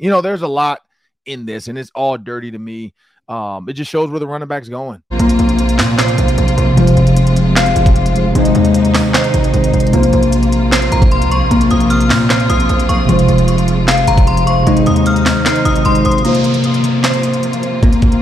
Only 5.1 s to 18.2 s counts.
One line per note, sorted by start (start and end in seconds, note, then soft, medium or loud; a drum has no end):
5.10 6.72 C3 medium
5.10 9.89 C3 medium
5.10 8.31 F3 medium
5.10 6.73 A#3 medium
5.10 6.74 A#3 medium
5.10 6.74 F4 medium
5.10 8.31 F4 medium
5.10 5.97 C5 loud
5.10 6.75 C5 medium
5.19 5.38 A#1 loud
5.19 6.77 A#3 loud
5.19 closed hi-hat medium
5.29 closed hi-hat medium
5.39 5.80 A#1 loud
5.39 closed hi-hat medium
5.49 closed hi-hat medium
5.59 closed hi-hat medium
5.69 closed hi-hat medium
5.79 6.16 A#2 loud
5.79 snare loud
5.79 clap medium
5.79 open hi-hat medium
5.98 6.77 C5 medium
5.98 snare loud
5.98 clap loud
5.98 closed hi-hat medium
6.08 closed hi-hat medium
6.18 6.37 A#1 loud
6.18 closed hi-hat medium
6.28 closed hi-hat medium
6.38 6.57 A#1 loud
6.38 closed hi-hat medium
6.48 closed hi-hat medium
6.58 6.77 A#1 loud
6.58 closed hi-hat medium
6.74 6.96 F1 loud
6.74 8.11 C3 medium
6.74 8.35 F3 loud
6.74 8.12 G#3 medium
6.74 9.90 G#3 medium
6.74 closed hi-hat medium
6.78 8.13 F4 medium
6.78 8.14 C5 medium
6.87 closed hi-hat medium
6.97 7.73 F1 loud
6.97 closed hi-hat medium
7.07 closed hi-hat medium
7.17 closed hi-hat medium
7.27 closed hi-hat medium
7.36 closed hi-hat medium
7.56 8.35 F5 loud
7.56 snare loud
7.56 clap loud
7.56 closed hi-hat medium
7.66 closed hi-hat medium
7.76 8.33 F1 loud
7.76 closed hi-hat medium
7.86 kick loud
7.86 closed hi-hat medium
7.96 closed hi-hat medium
8.06 closed hi-hat medium
8.14 8.30 C3 medium
8.14 8.33 G#3 medium
8.14 8.36 F4 medium
8.14 8.36 C5 medium
8.14 closed hi-hat medium
8.32 8.54 G#1 loud
8.32 9.49 C3 medium
8.32 9.51 G#3 medium
8.32 9.93 G#3 loud
8.32 9.92 D#4 medium
8.32 closed hi-hat medium
8.36 9.92 D#3 medium
8.36 9.52 D#4 medium
8.36 9.53 C5 medium
8.45 closed hi-hat medium
8.55 9.02 D#2 loud
8.55 closed hi-hat medium
8.65 closed hi-hat medium
8.74 closed hi-hat medium
8.85 closed hi-hat medium
8.94 snare loud
8.94 clap medium
8.94 open hi-hat medium
9.14 9.93 C5 loud
9.14 snare loud
9.14 clap loud
9.14 closed hi-hat medium
9.24 closed hi-hat medium
9.34 9.53 G#1 loud
9.34 closed hi-hat medium
9.44 closed hi-hat medium
9.53 9.73 G#1 loud
9.53 9.88 C3 medium
9.53 9.93 G#3 medium
9.53 9.94 D#4 medium
9.53 9.94 C5 medium
9.53 closed hi-hat medium
9.64 closed hi-hat medium
9.73 9.92 G#1 loud
9.73 closed hi-hat medium
9.80 closed hi-hat medium
9.87 13.03 C3 medium
9.87 closed hi-hat medium
9.92 10.12 A#1 loud
9.92 16.21 C3 medium
9.92 14.63 F3 medium
9.92 13.04 A#3 medium
9.92 11.50 A#3 medium
9.92 13.06 A#3 medium
9.92 14.63 F4 medium
9.92 13.05 F4 medium
9.92 closed hi-hat medium
9.96 13.07 C5 medium
10.03 closed hi-hat medium
10.13 10.89 A#1 loud
10.13 closed hi-hat medium
10.23 closed hi-hat medium
10.32 closed hi-hat medium
10.43 closed hi-hat medium
10.52 closed hi-hat medium
10.72 12.29 C5 loud
10.72 snare loud
10.72 clap loud
10.72 closed hi-hat medium
10.82 closed hi-hat medium
10.92 11.23 A#1 loud
10.92 11.11 A#5 medium
10.92 closed hi-hat medium
11.02 kick loud
11.02 closed hi-hat medium
11.11 11.30 C6 medium
11.11 closed hi-hat medium
11.21 11.38 C#2 loud
11.21 closed hi-hat medium
11.31 11.50 C#6 medium
11.31 closed hi-hat medium
11.36 11.50 A#1 loud
11.51 11.70 A#1 loud
11.51 13.09 A#3 loud
11.51 closed hi-hat medium
11.61 closed hi-hat medium
11.71 12.12 A#1 loud
11.71 11.90 D#6 medium
11.71 closed hi-hat medium
11.80 closed hi-hat medium
11.90 12.46 F6 medium
11.90 closed hi-hat medium
12.01 closed hi-hat medium
12.10 12.48 A#2 loud
12.10 snare loud
12.10 clap medium
12.10 open hi-hat medium
12.30 13.09 C5 loud
12.30 snare loud
12.30 clap loud
12.30 closed hi-hat medium
12.40 closed hi-hat medium
12.50 12.69 A#1 loud
12.50 12.87 D#6 medium
12.50 closed hi-hat medium
12.60 closed hi-hat medium
12.69 12.88 A#1 loud
12.69 closed hi-hat medium
12.80 closed hi-hat medium
12.89 13.08 A#1 loud
12.89 13.08 C#6 medium
12.89 closed hi-hat medium
13.05 13.28 F1 loud
13.05 14.43 C3 medium
13.05 14.66 F3 medium
13.05 14.44 G#3 medium
13.05 16.22 G#3 medium
13.05 closed hi-hat medium
13.10 14.45 F4 medium
13.10 14.46 C5 medium
13.19 closed hi-hat medium
13.28 14.04 F1 loud
13.28 closed hi-hat medium
13.38 closed hi-hat medium
13.48 closed hi-hat medium
13.58 closed hi-hat medium
13.68 closed hi-hat medium
13.88 14.67 F5 loud
13.88 snare loud
13.88 clap loud
13.88 closed hi-hat medium
13.98 closed hi-hat medium
14.07 14.64 F1 loud
14.07 14.26 A#5 medium
14.07 closed hi-hat medium
14.18 kick loud
14.18 closed hi-hat medium
14.27 14.46 C6 medium
14.27 closed hi-hat medium
14.37 closed hi-hat medium
14.46 14.62 C3 medium
14.46 14.64 G#3 medium
14.46 14.67 F4 medium
14.46 14.68 C5 medium
14.46 14.66 C#6 medium
14.46 closed hi-hat medium
14.63 14.86 G#1 loud
14.63 15.81 C3 medium
14.63 16.23 D#3 medium
14.63 15.82 G#3 medium
14.63 16.25 G#3 loud
14.63 16.23 D#4 medium
14.63 closed hi-hat medium
14.68 15.83 D#4 medium
14.68 15.85 C5 medium
14.77 closed hi-hat medium
14.86 15.34 D#2 loud
14.86 15.05 D#6 medium
14.86 closed hi-hat medium
14.96 closed hi-hat medium
15.06 15.62 F6 medium
15.06 closed hi-hat medium
15.16 closed hi-hat medium
15.26 snare loud
15.26 clap medium
15.26 open hi-hat medium
15.46 16.25 C5 loud
15.46 snare loud
15.46 clap loud
15.46 closed hi-hat medium
15.56 closed hi-hat medium
15.65 15.84 G#1 loud
15.65 15.84 D#6 medium
15.65 closed hi-hat medium
15.76 closed hi-hat medium
15.84 16.04 G#1 loud
15.84 16.20 C3 medium
15.84 16.25 G#3 medium
15.84 16.25 D#4 medium
15.84 16.26 C5 medium
15.84 16.04 C6 medium
15.84 closed hi-hat medium
15.95 closed hi-hat medium
16.05 16.24 G#1 loud
16.05 16.24 D#6 medium
16.05 closed hi-hat medium
16.11 closed hi-hat medium
16.18 18.22 C3 medium
16.18 closed hi-hat medium
16.23 18.22 C3 medium
16.23 18.22 F3 medium
16.23 18.22 A#3 medium
16.23 17.81 A#3 medium
16.23 18.22 A#3 medium
16.23 18.22 F4 medium
16.23 closed hi-hat medium
16.23 downlifter medium
16.28 18.22 C5 medium
16.35 closed hi-hat medium
16.44 closed hi-hat medium
16.54 closed hi-hat medium
16.64 closed hi-hat medium
16.74 closed hi-hat medium
16.84 closed hi-hat medium
17.04 18.22 C5 loud
17.04 snare loud
17.04 clap medium
17.04 closed hi-hat medium
17.14 closed hi-hat medium
17.23 closed hi-hat medium
17.34 closed hi-hat medium
17.43 closed hi-hat medium
17.53 closed hi-hat medium
17.63 closed hi-hat medium
17.83 18.22 A#3 loud
17.83 kick loud
17.83 closed hi-hat medium
17.93 closed hi-hat medium
18.02 kick medium
18.02 closed hi-hat medium
18.12 closed hi-hat medium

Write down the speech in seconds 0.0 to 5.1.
You know, there's a lot in this, and it's all dirty to me. Um, it just shows where the running back's going.